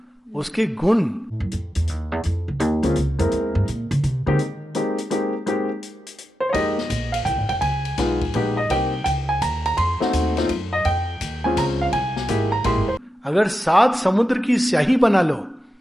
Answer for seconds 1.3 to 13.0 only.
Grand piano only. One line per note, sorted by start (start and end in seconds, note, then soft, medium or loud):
2.83 2.94 G#3 medium
2.83 2.95 A#3 medium
2.83 2.95 C4 medium
2.83 2.95 C#4 medium
2.83 2.95 F4 medium
3.19 3.65 G#3 medium
3.19 3.65 A#3 medium
3.19 3.65 C4 medium
3.19 3.65 E4 medium
3.19 3.65 A#4 medium
4.26 4.38 G#3 medium
4.26 4.38 A#3 medium
4.26 4.38 C4 medium
4.26 4.38 D#4 medium
4.26 4.38 G4 medium
4.75 4.96 G#3 medium
4.75 4.96 A#3 soft
4.75 4.96 C4 medium
4.75 4.97 D#4 medium
4.75 4.97 G4 medium
5.10 5.32 G#3 medium
5.10 5.32 A#3 medium
5.10 5.32 C4 soft
5.10 5.33 D#4 medium
5.10 5.33 G4 medium
5.46 5.68 G#3 medium
5.46 5.68 A#3 soft
5.46 5.68 C4 medium
5.46 5.68 D#4 medium
5.46 5.69 G4 medium
6.40 6.48 C5 medium
6.49 6.54 C#5 medium
6.49 7.09 D#5 medium
6.53 6.75 G#3 medium
6.53 6.75 A#3 medium
6.53 6.76 D#4 medium
6.53 6.76 G4 medium
7.12 7.17 F5 medium
7.25 7.48 G5 medium
7.49 7.54 G5 medium
7.61 8.53 G#5 loud
7.98 8.19 G#3 medium
7.98 8.20 B3 medium
7.98 8.20 D#4 medium
7.98 8.20 F4 medium
8.35 8.56 G#3 medium
8.35 8.56 B3 medium
8.35 8.56 D#4 medium
8.35 8.56 G4 medium
8.57 8.70 D#5 medium
8.70 8.91 A#3 medium
8.70 8.91 C4 medium
8.70 8.92 D#4 medium
8.70 8.92 G4 medium
8.70 9.03 G5 loud
9.04 9.10 G5 medium
9.29 9.42 G#5 medium
9.42 9.64 A#5 medium
9.66 9.78 A#5 loud
9.77 10.76 C6 loud
10.00 10.34 A3 medium
10.00 10.35 C4 medium
10.00 10.35 D#4 medium
10.00 10.35 F#4 medium
10.37 10.48 A3 medium
10.37 10.48 C4 medium
10.37 10.49 D#4 medium
10.37 10.49 F4 medium
10.73 10.86 D#5 medium
10.85 11.47 G5 loud
11.44 11.91 G#3 medium
11.44 11.91 C4 medium
11.44 11.91 C#4 medium
11.44 11.92 F4 medium
11.44 11.56 G#5 medium
11.58 11.63 A#5 medium
11.81 11.86 F5 medium
11.93 12.48 G#5 loud
12.29 12.50 G#3 medium
12.29 12.50 A#3 medium
12.29 12.51 E4 medium
12.29 12.51 G4 medium
12.52 12.65 A#5 medium
12.64 12.86 G#3 medium
12.64 12.86 A#3 medium
12.64 12.86 E4 medium
12.64 12.87 G4 medium
12.64 12.89 C6 medium
12.88 12.93 C5 medium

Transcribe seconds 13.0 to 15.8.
अगर सात समुद्र की स्याही बना लो,